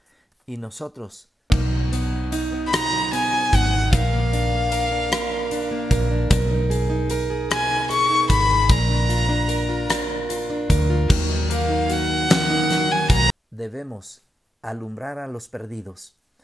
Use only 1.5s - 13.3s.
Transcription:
1.50 3.49 B1 medium
1.50 2.71 B2 medium
1.50 1.60 F3 soft
1.50 1.60 A#3 soft
1.50 2.31 D#4 medium
1.50 kick medium
1.50 crash medium
1.72 2.11 F#3 soft
1.92 2.51 B3 soft
1.92 closed hi-hat soft
2.12 2.92 F#3 soft
2.32 2.72 D#4 medium
2.32 closed hi-hat medium
2.52 3.11 B3 soft
2.67 2.76 B5 medium
2.73 3.93 B2 medium
2.73 3.52 D#4 soft
2.73 3.14 A#5 medium
2.73 cross-stick medium
2.73 closed hi-hat medium
2.93 3.31 F#3 medium
3.13 3.72 B3 soft
3.13 3.56 G#5 medium
3.13 cross-stick soft
3.13 closed hi-hat medium
3.32 4.01 F#3 soft
3.53 3.91 G#1 medium
3.53 4.01 D#4 medium
3.53 3.94 F#5 medium
3.53 kick medium
3.53 closed hi-hat medium
3.73 4.01 B3 medium
3.93 5.87 A#1 medium
3.93 5.10 A#2 medium
3.93 4.72 A#4 medium
3.93 5.89 F5 medium
3.93 kick medium
3.93 closed hi-hat medium
4.13 4.52 A#3 soft
4.33 4.90 D4 soft
4.33 closed hi-hat soft
4.53 5.31 A#3 soft
4.72 5.11 A#4 medium
4.72 closed hi-hat medium
4.92 5.50 D4 soft
5.11 6.29 A#2 medium
5.11 5.91 A#4 medium
5.11 cross-stick medium
5.11 closed hi-hat medium
5.31 5.71 A#3 medium
5.51 6.09 D4 soft
5.51 closed hi-hat medium
5.71 6.50 A#3 soft
5.91 6.29 A#1 medium
5.91 6.30 A#4 medium
5.91 kick medium
5.91 closed hi-hat medium
6.11 6.39 D4 soft
6.30 8.26 B1 loud
6.30 7.49 B2 medium
6.30 7.10 A#4 medium
6.30 kick loud
6.30 closed hi-hat medium
6.50 6.89 D#4 medium
6.70 7.29 G#4 soft
6.70 closed hi-hat medium
6.90 7.69 D#4 medium
7.10 7.50 A#4 medium
7.10 closed hi-hat medium
7.30 7.89 G#4 medium
7.50 8.69 B2 medium
7.50 8.53 A#4 medium
7.50 7.88 G#5 medium
7.50 cross-stick loud
7.50 closed hi-hat medium
7.70 8.09 D#4 medium
7.90 8.48 G#4 medium
7.90 8.28 C#6 loud
7.90 closed hi-hat medium
8.10 8.77 D#4 soft
8.30 8.67 G#1 medium
8.30 8.73 B5 loud
8.30 kick medium
8.30 closed hi-hat medium
8.50 8.77 G#4 soft
8.69 10.66 A#1 loud
8.69 9.88 A#2 medium
8.69 9.48 A#4 medium
8.69 9.90 A#5 medium
8.69 kick loud
8.69 closed hi-hat medium
8.89 9.28 D4 soft
9.09 9.68 F4 medium
9.09 closed hi-hat medium
9.29 10.09 D4 medium
9.48 9.89 A#4 medium
9.48 closed hi-hat medium
9.69 10.28 F4 medium
9.89 11.18 A#2 medium
9.89 10.69 A#4 medium
9.89 cross-stick medium
9.89 closed hi-hat medium
10.10 10.49 D4 medium
10.29 10.89 F4 medium
10.29 closed hi-hat medium
10.50 11.18 D4 medium
10.70 11.07 D2 medium
10.70 11.49 A#4 medium
10.70 kick medium
10.70 closed hi-hat medium
10.90 11.18 F4 medium
11.09 13.06 D#2 loud
11.09 12.29 D#3 medium
11.09 11.89 F#3 medium
11.09 kick loud
11.09 crash medium
11.30 11.68 D#4 medium
11.50 12.29 A#3 medium
11.50 12.08 A#4 medium
11.50 11.95 F5 medium
11.50 closed hi-hat medium
11.69 12.49 D#4 medium
11.89 12.69 F#3 soft
11.89 13.08 F#4 medium
11.89 12.93 F#5 medium
11.89 closed hi-hat medium
12.10 12.69 A#4 medium
12.30 13.30 D#3 medium
12.30 13.09 A#3 medium
12.30 snare loud
12.30 closed hi-hat medium
12.50 12.89 D#4 medium
12.70 13.30 F#3 medium
12.70 13.28 A#4 medium
12.70 snare soft
12.70 closed hi-hat medium
12.90 13.30 D#4 medium
12.90 13.11 G#5 medium
13.09 13.30 B1 medium
13.09 13.30 A#3 soft
13.09 13.30 F#4 medium
13.09 13.30 A#5 loud
13.09 kick medium
13.09 closed hi-hat medium

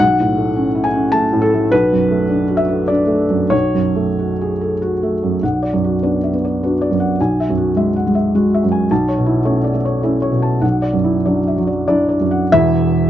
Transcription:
0.00 1.67 B1 medium
0.00 0.84 F#5 loud
0.20 0.50 A2 soft
0.38 0.68 A3 soft
0.56 0.87 C#4 soft
0.75 1.06 E4 soft
0.84 1.13 G#5 medium
0.94 1.25 C#4 soft
1.12 1.45 A3 soft
1.12 1.42 A5 medium
1.33 1.64 A2 medium
1.42 1.72 A4 medium
1.54 1.73 A3 soft
1.72 3.50 B1 medium
1.72 2.59 B4 loud
1.92 2.23 F#2 soft
2.11 2.42 A3 soft
2.29 2.61 D4 soft
2.48 2.81 F#4 soft
2.57 2.89 E5 medium
2.68 3.02 A4 soft
2.88 3.23 D4 soft
2.88 3.52 D5 medium
3.07 3.43 A3 soft
3.30 3.52 F#2 soft
3.50 5.37 B1 medium
3.50 4.79 C#5 medium
3.74 4.09 F#2 soft
3.96 4.30 A3 soft
4.19 4.52 F#4 soft
4.41 4.74 G#4 soft
4.61 4.94 A4 soft
4.82 5.15 F#4 soft
5.03 5.35 A3 soft
5.23 5.43 F#2 soft
5.43 7.15 B1 soft
5.43 5.75 F#5 soft
5.63 5.95 D5 soft
5.73 6.21 F#2 soft
5.84 6.15 F#4 soft
6.03 6.29 B3 soft
6.03 6.29 D4 soft
6.03 6.35 D5 soft
6.24 6.42 E5 soft
6.34 6.62 B3 soft
6.45 6.74 D5 soft
6.63 6.88 B3 soft
6.63 6.88 D4 soft
6.63 6.93 F#4 soft
6.82 7.12 D5 soft
6.91 7.19 F#2 soft
7.00 7.19 F#5 soft
7.21 8.88 B1 soft
7.21 7.50 G#5 soft
7.40 7.70 E5 soft
7.49 7.95 F#2 soft
7.57 7.88 F#4 soft
7.76 8.02 G#3 soft
7.76 8.08 E5 soft
7.96 8.15 F#5 soft
8.07 8.33 G#3 soft
8.15 8.46 E5 soft
8.35 8.60 G#3 soft
8.35 8.65 F#4 soft
8.54 8.84 E5 soft
8.64 8.91 F#2 soft
8.71 8.90 G#5 soft
8.91 10.59 B1 medium
8.91 9.20 A5 medium
9.09 9.38 C#5 soft
9.18 9.63 B2 soft
9.26 9.57 E4 soft
9.45 9.71 A3 soft
9.45 9.71 C#4 soft
9.45 9.76 C#5 soft
9.64 9.83 D5 soft
9.73 10.01 A3 soft
9.85 10.16 C#5 soft
10.03 10.30 A3 soft
10.03 10.30 C#4 soft
10.03 10.35 E4 soft
10.22 10.54 C#5 soft
10.32 10.62 B2 soft
10.42 10.63 A5 soft
10.62 12.46 B1 soft
10.62 10.95 F#5 soft
10.82 11.16 D5 soft
10.93 11.44 F#2 soft
11.04 11.38 E4 soft
11.25 11.54 F#3 soft
11.25 11.54 D4 soft
11.25 11.59 D5 soft
11.48 11.68 E5 soft
11.58 11.87 F#3 soft
11.67 11.86 D5 soft
11.88 12.16 F#3 soft
11.88 12.16 D4 medium
11.88 12.21 E4 soft
11.88 12.07 D5 medium
12.09 12.42 D5 soft
12.20 12.51 F#2 soft
12.31 12.51 F#5 soft
12.52 13.09 E1 medium
12.52 13.09 E2 medium
12.52 13.09 E4 medium
12.52 13.09 E5 loud

